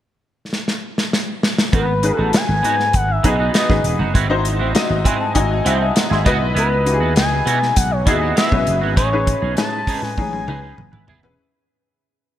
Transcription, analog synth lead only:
1.75 2.18 B4 medium
2.18 2.36 A4 medium
2.35 2.97 G#5 loud
2.95 3.12 F#5 loud
3.11 3.28 E5 medium
3.26 3.55 D#5 medium
3.56 3.98 D#5 medium
6.57 7.13 B4 medium
7.17 7.74 G#5 loud
7.74 7.93 F#5 loud
7.74 7.77 G#5 medium
7.91 8.07 C#5 medium
8.06 8.36 D#5 medium
8.37 8.79 E5 loud
8.96 9.53 C#5 loud
9.57 10.04 A5 loud
10.02 11.08 G#5 loud

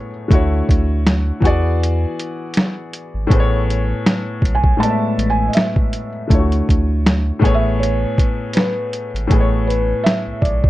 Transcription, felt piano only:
4.55 4.81 G#5 medium
4.80 5.32 A5 loud
5.30 5.50 G#5 loud
5.48 5.55 D#5 medium
5.54 6.09 E5 medium
7.54 7.81 E5 loud
7.80 8.57 C#5 medium
8.55 9.10 B4 medium
9.67 10.06 B4 medium
10.04 10.43 E5 loud
10.41 10.70 D5 medium

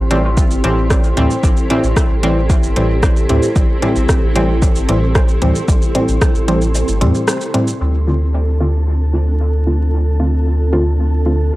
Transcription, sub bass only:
0.00 0.46 A1 medium
0.51 0.61 G1 medium
0.64 1.12 A1 medium
1.17 1.27 D2 medium
1.43 1.54 A1 loud
1.83 1.94 A1 medium
2.10 2.58 A1 loud
2.63 2.73 G1 medium
2.76 3.25 A1 medium
3.29 3.40 D2 medium
3.56 3.66 A1 loud
3.96 4.06 A1 medium
4.22 4.71 A1 loud
4.75 4.86 G1 medium
4.89 5.37 A1 medium
5.42 5.52 D2 medium
5.68 5.79 A1 loud
6.08 6.19 A1 medium
6.35 6.83 A1 loud
6.88 7.03 G1 medium
7.01 7.12 E2 medium
7.81 11.56 D2 medium

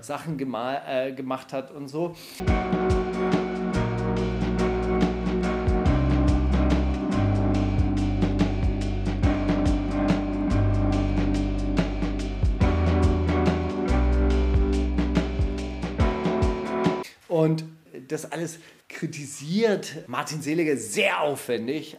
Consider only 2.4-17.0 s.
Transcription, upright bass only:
2.40 3.71 A#1 medium
3.75 5.83 A#1 medium
5.86 6.89 C2 medium
7.13 10.47 G1 loud
10.51 12.58 G1 medium
12.62 13.65 E2 loud
13.89 16.00 B1 medium
16.00 17.03 D2 medium

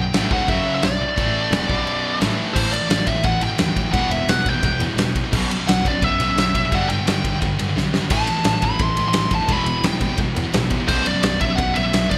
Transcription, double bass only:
0.14 0.22 A1 loud
0.31 0.39 C#2 loud
0.48 0.56 F#1 loud
0.84 0.92 B1 medium
1.01 1.09 B1 soft
1.17 1.25 A1 loud
1.51 1.59 E1 loud
1.69 1.77 B1 medium
2.21 2.29 A1 loud
2.56 2.64 A1 loud
2.90 2.98 A1 medium
3.07 3.15 A1 medium
3.24 3.32 A1 medium
3.41 3.49 A1 medium
3.59 3.67 D#2 medium
3.94 4.02 E1 loud
4.09 4.17 E1 loud
4.28 4.36 E1 loud
4.45 4.53 E1 medium
4.63 4.71 E1 loud
4.79 4.87 E2 medium
4.97 5.05 E1 medium
5.33 5.41 B1 loud
5.68 5.76 B1 medium
5.85 5.93 B1 medium
6.02 6.10 B1 loud
6.19 6.27 B1 medium
6.37 6.45 B1 medium
6.72 6.80 G1 loud
6.89 6.97 G1 medium
7.07 7.15 G1 medium
7.24 7.32 G1 medium
7.42 7.50 G1 loud
7.59 7.67 G2 medium
7.76 7.84 B1 medium
8.10 8.18 A1 loud
8.44 8.52 A1 loud
8.63 8.71 A1 medium
8.79 8.87 A1 loud
8.97 9.05 A1 medium
9.14 9.22 A1 medium
9.49 9.57 E1 loud
9.65 9.73 E1 medium
9.83 9.91 E1 medium
10.00 10.08 E1 medium
10.18 10.26 E1 loud
10.36 10.44 E2 medium
10.53 10.61 A#1 medium
10.88 10.96 B1 loud
11.23 11.31 B1 loud
11.41 11.49 B1 medium
11.58 11.66 B1 medium
11.76 11.84 B1 medium
11.93 12.01 B1 loud

